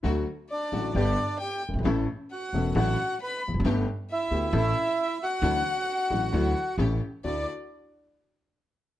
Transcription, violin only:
\new Staff \with { instrumentName = "Violin" } { \time 4/4 \key d \major \tempo 4 = 133 r4 d''4 d''4 g''8 r8 | r4 fis''4 fis''4 b''8 r8 | r4 e''4 e''4. fis''8~ | fis''2. r4 |
d''8 r2. r8 | }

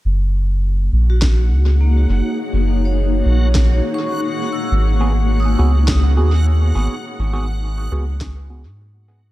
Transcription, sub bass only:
\new Staff \with { instrumentName = "Sub bass" } { \clef bass \time 4/4 \key fis \mixolydian \tempo 4 = 103 fis,,4. ais,,4 cis,4 fis,,16 r16 | r16 fis,,4~ fis,,16 ais,,4 r4. | gis,,4. cis,4 dis,4 gis,,16 r16 | r16 gis,,4~ gis,,16 cis,4~ cis,16 gis,4~ gis,16 | }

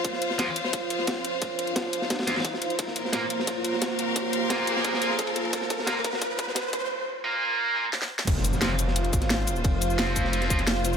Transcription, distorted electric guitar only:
\new Staff \with { instrumentName = "Distorted electric guitar" } { \time 4/4 \key bes \minor \tempo 4 = 175 r4 <f c' f'>8 r2 r8 | r2 r8 <f c' f'>8 r4 | r4 <bes f' bes'>8 r2 r8 | r4 <bes f' bes'>4. <bes f' bes'>8 r4 |
r4 <bes f' bes'>8 r2 r8 | r4 <bes f' bes'>4. <bes f' bes'>8 r4 | r4 <f c' f'>8 r2 r8 | r4 <f c' f'>4. <f c' f'>8 r4 | }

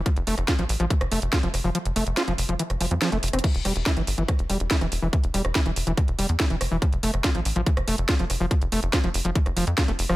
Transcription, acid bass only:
\new Staff \with { instrumentName = "Acid bass" } { \clef bass \time 4/4 \key f \lydian \tempo 4 = 142 f16 r16 a16 r16 f'16 f16 r16 f16 e16 r16 a16 r16 f'16 f16 r16 f16 | f16 r16 a16 r16 f'16 f16 r16 f16 e16 r16 f16 f16 f16 a16 r16 c'16 | e16 r16 g16 r16 e'16 e16 r16 e16 d16 r16 g16 r16 e'16 e16 r16 e16 | e16 r16 g16 r16 e'16 e16 r16 e16 d16 r16 g16 r16 e'16 e16 r16 e16 |
f16 r16 a16 r16 f'16 f16 r16 f16 e16 r16 a16 r16 f'16 f16 r16 f16 | f16 r16 a16 r16 f'16 f16 r16 f16 e16 r16 f16 r16 f'16 a16 r16 f16 | }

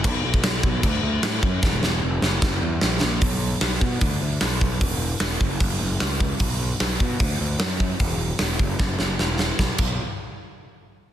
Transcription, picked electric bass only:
\new Staff \with { instrumentName = "Picked electric bass" } { \clef bass \time 4/4 \key e \lydian \tempo 4 = 151 b,,8 b,,8 b,,8 b,,8 d,8 d,8 a,8 fis,8 | e,,8 e,,8 eis,,8 fis,,8 fis,,8 e,8 ais,,8 ais,,8 | b,,4 b,,8 b,8 d,8 d,8 b,,4 | e,,4 e,,8 fis,,8 fis,,8 fis,,8 cis,4 |
b,,4 b,,8 b,8 d,8 d,8 fis,4 | e,,4 e,,8 fis,,8 fis,,8 fis,,8 e,,4 | b,,8 b,,8 r2. | }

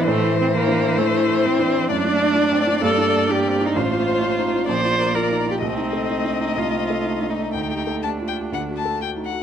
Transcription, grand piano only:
\new Staff \with { instrumentName = "Grand piano" } { \time 4/4 \key a \phrygian \tempo 4 = 129 \tuplet 3/2 { a,8 e'8 c''8 e'8 d'8 e'8 e8 e'8 c''8 e'8 d'8 e'8 } | \key d \phrygian \tuplet 3/2 { fis,8 d'8 d''8 d'8 c'8 d'8 g,8 d'8 d''8 d'8 c'8 d'8 } | \tuplet 3/2 { a,,8 f'8 c''8 f'8 ees'8 f'8 bes,,8 f'8 bes'8 f'8 ees'8 f'8 } | \tuplet 3/2 { c,8 ees'8 a'8 ees'8 d'8 ees'8 c,8 c'8 a'8 ees'8 d'8 ees'8 } |
\tuplet 3/2 { d,8 g'8 a'8 g'8 f'8 g'8 d,8 fis'8 a'8 fis'8 ees'8 fis'8 } | }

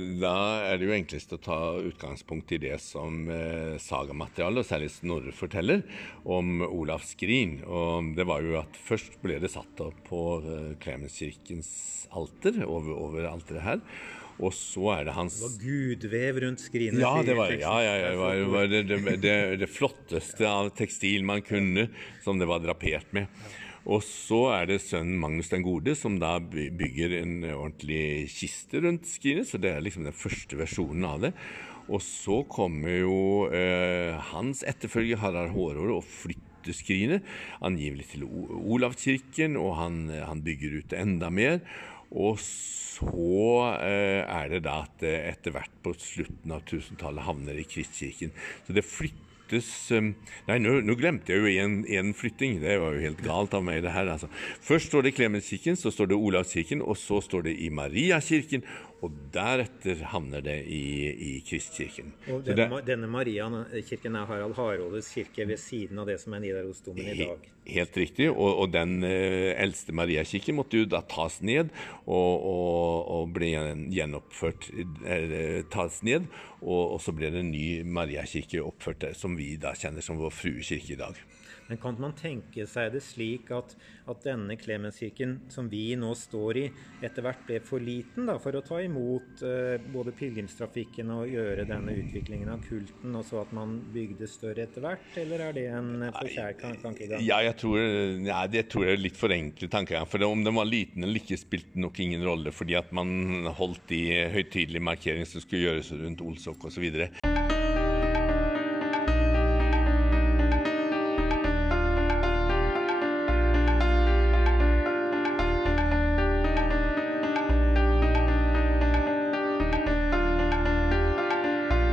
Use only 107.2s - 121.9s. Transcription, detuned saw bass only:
\new Staff \with { instrumentName = "Detuned saw bass" } { \clef bass \time 4/4 \key ees \major \tempo 4 = 114 ees,,2~ ees,,8 r4 bes,,8~ | bes,,2~ bes,,8 r4 ees,,8 | ees,,2~ ees,,8 r4 bes,,8~ | bes,,2~ bes,,8 r4 ees,,8 |
ees,,2~ ees,,8 r4 bes,,8~ | bes,,2~ bes,,8 r4 ees,,8 | ees,,2~ ees,,8 r4 bes,,8 | }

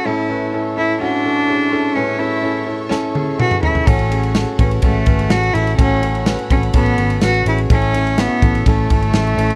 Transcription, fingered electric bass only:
\new Staff \with { instrumentName = "Fingered electric bass" } { \clef bass \time 4/4 \key fis \minor \tempo 4 = 125 r1 | r1 | a,,4~ a,,16 r16 a,,8 a,,8 gis,,8 a,,8 a,,8 | a,,4~ a,,16 r16 a,,8 a,,8 gis,,8 a,,8 a,,8 |
a,,4~ a,,16 r16 a,,8 a,,8 gis,,8 a,,8 a,,8 | }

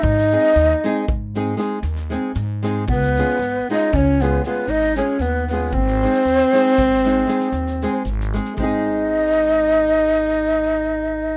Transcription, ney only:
\new Staff \with { instrumentName = "Ney" } { \time 11/8 \key gis \major \tempo 4 = 116 dis''2 r2. r8 | b'4. dis''8 cis''8 b'8 b'8 dis''8 cis''8 b'8 b'8 | bis'1~ bis'8 r4 | dis''1~ dis''4. | }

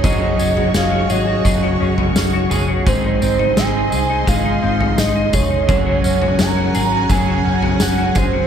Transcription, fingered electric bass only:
\new Staff \with { instrumentName = "Fingered electric bass" } { \clef bass \time 4/4 \key ges \lydian \tempo 4 = 85 ges,,8 ges,,8 ges,,8 aes,,8 ges,,8 ges,,8 ges,,8 ges,,8 | aes,,8 aes,,8 aes,,8 c,8 aes,,8 aes,,8 aes,,8 f,,8 | ges,,8 ges,,8 ges,,8 aes,,8 ges,,8 ges,,8 ges,,8 ges,,8 | }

